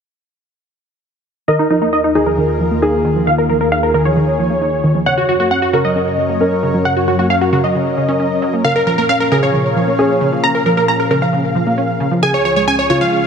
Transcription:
1.48 analog synth pad D#2 D#3 A#3 F4 A#4, synth pluck D#3, grand piano A#4, supersaw synth D#5
1.59 supersaw synth D#4
1.70 synth pluck F3, supersaw synth D#4
1.82 synth pluck A#3, supersaw synth D#4
1.93 synth pluck D#4, supersaw synth D#5
2.04 supersaw synth D#4
2.15 synth pluck D#3, supersaw synth D#4, grand piano G#4
2.26 synth pluck F3, supersaw synth A#4
2.38 synth pluck D#3
2.60 synth pluck F3
2.71 synth pluck A#3
2.82 synth pluck D#4, grand piano G#4
3.05 synth pluck D#3
3.16 synth pluck F3
3.27 synth pluck D#3, analog synth pad G#4, supersaw synth F5
3.38 supersaw synth A#4
3.49 synth pluck F3, supersaw synth A#4
3.61 synth pluck A#3, supersaw synth A#4
3.72 synth pluck D#4, supersaw synth F5
3.83 supersaw synth A#4
3.94 synth pluck D#3, supersaw synth A#4
4.05 synth pluck F3, supersaw synth C#5
4.17 synth pluck D#3
4.39 synth pluck F3
4.50 synth pluck A#3
4.61 synth pluck D#4
4.84 synth pluck D#3
4.95 synth pluck F3
5.06 analog synth pad F#2 F#3 C#4 A#4 C#5, synth pluck C#3, grand piano C#5, supersaw synth F#5
5.17 supersaw synth F#4
5.29 synth pluck F#3, supersaw synth F#4
5.40 synth pluck A#3, supersaw synth F#4
5.51 synth pluck C#4, supersaw synth F#5
5.62 supersaw synth F#4
5.73 synth pluck C#3, supersaw synth F#4, grand piano A#4
5.85 synth pluck F#3, supersaw synth D#5
5.96 synth pluck C#3
6.18 synth pluck F#3
6.29 synth pluck A#3
6.41 synth pluck C#4, grand piano A#4
6.63 synth pluck C#3
6.74 synth pluck F#3
6.85 synth pluck C#3, supersaw synth F#5
6.97 supersaw synth F#4
7.08 synth pluck F#3, supersaw synth F#4
7.19 synth pluck A#3, supersaw synth F#4
7.30 synth pluck C#4, supersaw synth F5
7.41 supersaw synth F#4
7.52 synth pluck C#3, supersaw synth F#4
7.64 synth pluck F#3, supersaw synth D#5
7.75 synth pluck C#3
7.97 synth pluck C#3
8.08 synth pluck C#4
8.20 synth pluck C#4
8.42 synth pluck F#3
8.53 synth pluck A#3
8.64 analog synth pad A#2 F3 F5, synth pluck C#3, grand piano A#4, supersaw synth F5
8.76 supersaw synth A#4
8.87 synth pluck F3, supersaw synth A#4
8.98 synth pluck A#3, supersaw synth A#4
9.09 synth pluck C#4, supersaw synth F5
9.20 supersaw synth A#4
9.31 synth pluck C#3, grand piano G#4, supersaw synth A#4
9.43 synth pluck F3, supersaw synth C#5
9.54 synth pluck C#3
9.76 synth pluck F3
9.87 synth pluck A#3
9.99 synth pluck C#4, grand piano G#4
10.21 synth pluck C#3
10.32 synth pluck F3
10.43 synth pluck C#3, supersaw synth A#5
10.55 supersaw synth A#4
10.66 synth pluck F3, supersaw synth A#4
10.77 synth pluck A#3, supersaw synth A#4
10.88 synth pluck C#4, supersaw synth A#5
11.00 supersaw synth A#4
11.11 synth pluck C#3, supersaw synth A#4
11.22 synth pluck F3, supersaw synth F5
11.33 synth pluck C#3
11.55 synth pluck F3
11.67 synth pluck A#3
11.78 synth pluck C#4
12.00 synth pluck C#3
12.11 synth pluck F3
12.23 analog synth pad C#2 C#3 G#3 F4 G#4, synth pluck C#3, grand piano G#4, supersaw synth G#5
12.34 supersaw synth C#5
12.45 synth pluck F3, supersaw synth C#5
12.56 synth pluck G#3, supersaw synth C#5
12.67 synth pluck C#4, supersaw synth G#5
12.79 supersaw synth C#5
12.90 synth pluck C#3, grand piano F4, supersaw synth C#5
13.01 synth pluck F3, supersaw synth F5
13.12 synth pluck C#3

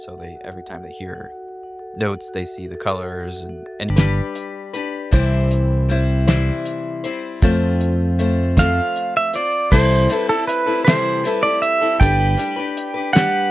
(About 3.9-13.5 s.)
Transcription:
Already playing: fingered electric bass G1
3.96 steel-string acoustic guitar G3 D4 G4 B4, snare, closed hi-hat
4.35 closed hi-hat
4.73 steel-string acoustic guitar D4 G4 B4, closed hi-hat
5.11 fingered electric bass C2, steel-string acoustic guitar C3 E3 G3 C4 E4 C5, kick, closed hi-hat
5.51 closed hi-hat
5.89 steel-string acoustic guitar G3 C4 E4 C5, closed hi-hat
6.27 steel-string acoustic guitar C3 E3 G3 C4 E4 C5, snare, closed hi-hat
6.66 closed hi-hat
7.04 steel-string acoustic guitar G3 C4 E4 C5, closed hi-hat
7.42 fingered electric bass F2, steel-string acoustic guitar F3 A3 C4 F4 C5, kick, closed hi-hat
7.81 closed hi-hat
8.19 steel-string acoustic guitar A3 C4 F4 C5, closed hi-hat
8.57 steel-string acoustic guitar F3 A3 C4 F4 C5, pedal steel guitar F5, kick, snare, closed hi-hat
8.96 closed hi-hat
9.17 pedal steel guitar E5
9.33 steel-string acoustic guitar C4 F4 C5, pedal steel guitar D5, closed hi-hat
9.71 fingered electric bass C2, steel-string acoustic guitar C3 E3 G3 C4 E4 A4, pedal steel guitar C5, kick, crash
10.09 steel-string acoustic guitar G3 C4 E4 A4, closed hi-hat
10.15 pedal steel guitar B4
10.28 steel-string acoustic guitar G3 C4 E4 A4, pedal steel guitar A4
10.47 pedal steel guitar B4, closed hi-hat
10.66 steel-string acoustic guitar G3 C4 E4 A4
10.85 steel-string acoustic guitar C3 E3 G3 C4 E4 A4, pedal steel guitar C5, snare, closed hi-hat
11.24 steel-string acoustic guitar G3 C4 E4 A4, pedal steel guitar B4, closed hi-hat
11.43 steel-string acoustic guitar G3 C4 E4 A4, pedal steel guitar D5
11.62 pedal steel guitar E5, closed hi-hat
11.81 steel-string acoustic guitar G3 C4 E4 A4
12.00 fingered electric bass G1, steel-string acoustic guitar G3 D4 G4 B4, pedal steel guitar G5, kick, closed hi-hat
12.37 steel-string acoustic guitar G3 D4 G4 B4, closed hi-hat
12.56 steel-string acoustic guitar D4 G4 B4
12.77 closed hi-hat
12.94 steel-string acoustic guitar D4 G4 B4
13.13 steel-string acoustic guitar G3 D4 G4 B4, pedal steel guitar F#5, snare, closed hi-hat

